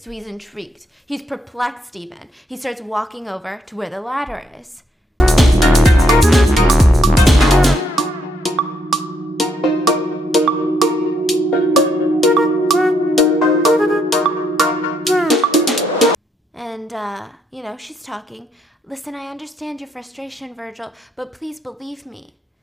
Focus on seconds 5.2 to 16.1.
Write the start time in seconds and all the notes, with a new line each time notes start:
Already playing: D#1 D#4 F4 F#4
5.28 closed hi-hat, shaker
5.38 kick, snare, closed hi-hat, shaker
5.51 D#1, shaker
5.62 D#4 F4 F#4 A#4, open hi-hat
5.75 closed hi-hat, shaker
5.85 D#1 D#4 F4 F#4 C5, kick, closed hi-hat, shaker
5.99 shaker
6.09 D#4 F4 F#4 A#4, open hi-hat, high woodblock
6.22 D#2 G#4, closed hi-hat, shaker
6.32 G#4, kick, snare, closed hi-hat, shaker
6.46 C#2, shaker
6.56 D#1 D#4 F4 F#4 A#4, open hi-hat
6.70 closed hi-hat, high woodblock, shaker
6.80 kick, closed hi-hat, shaker
6.94 shaker
7.04 D#1, open hi-hat, high woodblock
7.17 D#1 D#4 F4 F#4 C5, kick, closed hi-hat, shaker
7.27 F#1, kick, snare, closed hi-hat, shaker
7.41 D#4 F4 F#4 G#4, snare, shaker
7.51 D#4 F4 F#4 G#4, open hi-hat
7.64 snare, closed hi-hat, shaker
7.74 D#4 F4 F#4 A#4
7.98 D#4 F4 F#4 C#5, open hi-hat, high woodblock
8.45 D#4 F4 F#4 A#4, open hi-hat
8.59 high woodblock
8.93 open hi-hat, high woodblock
9.40 D#4 F4 F#4 A#4, open hi-hat
9.63 D#4 F4 F#4 C5
9.87 D#4 F4 F#4 A#4, open hi-hat, high woodblock
10.34 D#4 F4 F#4 A#4, open hi-hat
10.48 high woodblock
10.82 D#4 F4 F#4 A#4, open hi-hat, high woodblock
11.29 open hi-hat
11.52 D#4 F4 F#4 A#4
11.76 D#4 F4 F#4 C#5, open hi-hat, high woodblock
12.23 D#4 F4 F#4 A#4, open hi-hat
12.37 A#4, high woodblock
12.70 F#4, open hi-hat, high woodblock
13.18 D#4 F4 F#4 A#4, open hi-hat
13.41 D#4 F4 F#4 C5
13.65 D#4 F4 F#4 A#4, open hi-hat, high woodblock
13.78 G#4
13.89 G#4
14.12 D#4 F4 F#4 A#4, open hi-hat
14.26 high woodblock
14.60 D#4 F4 F#4 A#4, open hi-hat, high woodblock
15.07 F#4, open hi-hat
15.30 D#4 F4 F#4 A#4, snare, closed hi-hat, riser
15.44 high woodblock
15.54 D#4 F4 F#4 C#5, open hi-hat
15.67 snare, closed hi-hat
15.78 closed hi-hat
16.01 D#4 F4 F#4 A#4, snare, open hi-hat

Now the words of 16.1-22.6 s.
And, uh, you know, she's talking. Listen, I understand your frustration, Virgil, but please believe me.